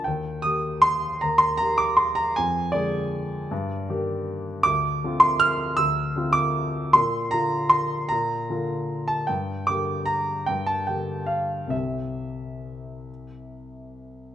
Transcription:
<<
  \new Staff \with { instrumentName = "Grand piano" } { \time 3/4 \key ees \lydian \tempo 4 = 154 g''4 ees'''4 c'''4 | bes''8 c'''8 bes''8 d'''8 c'''8 bes''8 | aes''4 d''2~ | d''2~ d''8 r8 |
\key c \mixolydian d'''4. c'''8 f'''4 | e'''4. d'''4. | c'''4 bes''4 c'''4 | bes''2~ bes''8 a''8 |
g''4 d'''4 bes''4 | g''8 a''8 g''4 f''4 | e''2.~ | e''2 r4 | }
  \new Staff \with { instrumentName = "Grand piano" } { \clef bass \time 3/4 \key ees \lydian ees,4 <ees bes g'>2 | ees,4 <ees bes g'>2 | f,4 <d aes aes'>2 | g,4 <ees bes g'>2 |
\key c \mixolydian d,4 <d c' f'>2 | d,4 <d c' f'>2 | bes,4 <d bes f'>2 | bes,4 <d bes f'>2 |
g,4 <d bes g'>2 | g,4 <d bes g'>2 | <c, c c' g'>2.~ | <c, c c' g'>2. | }
>>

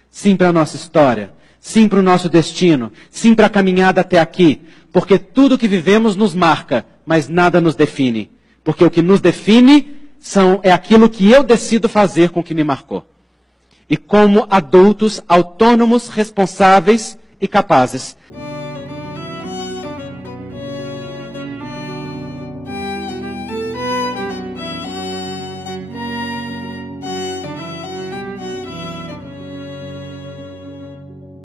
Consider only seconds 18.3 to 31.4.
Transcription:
<<
  \new Staff \with { instrumentName = "Violin" } { \time 4/4 \key b \minor \tempo 4 = 110 d''8. cis''16 d''8 e''8 fis''8. d''16 cis''8 b'8 | cis''4. cis''8 d''4. r8 | \key fis \phrygian g''8. fis''16 g''8 a''8 b''8. g''16 fis''8 e''8 | fis''4. fis''8 ais''4. r8 |
fis''8. d''16 e''8 fis''8 g''8 fis''8 e''8. d''16 | cis''2. r4 | }
  \new Staff \with { instrumentName = "Viola" } { \time 4/4 \key b \minor d'8. cis'16 d'8 e'8 fis'8. d'16 cis'8 b8 | cis'4. cis'8 d'4. r8 | \key fis \phrygian g'8. fis'16 g'8 a'8 b'8. g'16 fis'8 e'8 | fis'4. fis'8 ais'4. r8 |
fis'8. d'16 e'8 fis'8 g'8 fis'8 e'8. d'16 | cis'2. r4 | }
  \new Staff \with { instrumentName = "Cello" } { \clef bass \time 4/4 \key b \minor d8. cis16 d8 e8 fis8. d16 cis8 b,8 | cis4. cis8 d4. r8 | \key fis \phrygian g8. fis16 g8 a8 b8. g16 fis8 e8 | fis4. fis8 ais4. r8 |
fis8. d16 e8 fis8 g8 fis8 e8. d16 | cis2. r4 | }
  \new Staff \with { instrumentName = "Grand piano" } { \clef bass \time 4/4 \key b \minor b,,16 fis16 fis'16 fis,16 b,,16 fis16 fis'16 fis,16 b,,16 fis16 fis'16 fis,16 b,,16 fis16 fis'16 fis,16 | ais,,16 fis16 fis'16 ais,16 ais,,16 fis16 fis'16 ais,16 b,,16 fis16 fis'16 fis,16 b,,16 fis16 fis'16 fis,16 | \key fis \phrygian e,16 g16 e'16 b,16 e,16 g16 e'16 b,16 b,,16 fis16 d'16 fis,16 b,,16 fis16 d'16 fis,16 | fis,16 fis16 cis'16 cis16 fis,16 fis16 cis'16 cis16 fis,16 fis16 cis'16 cis16 fis,16 fis16 cis'16 cis16 |
fis,16 fis16 e'16 cis16 fis,16 fis16 e'16 cis16 b,,16 fis16 d'16 fis,16 b,,16 fis16 d'16 fis,16 | fis,16 fis16 cis'16 cis16 fis,16 fis16 cis'16 cis16 fis,16 fis16 cis'16 cis16 fis,16 fis16 cis'16 cis16 | }
>>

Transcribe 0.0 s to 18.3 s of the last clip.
Sim para a nossa história. Sim para o nosso destino. Sim para a caminhada até aqui. Porque tudo que vivemos nos marca, mas nada nos define. Porque o que nos define são, é aquilo que eu decido fazer com o que me marcou. E como adultos autônomos, responsáveis e capazes,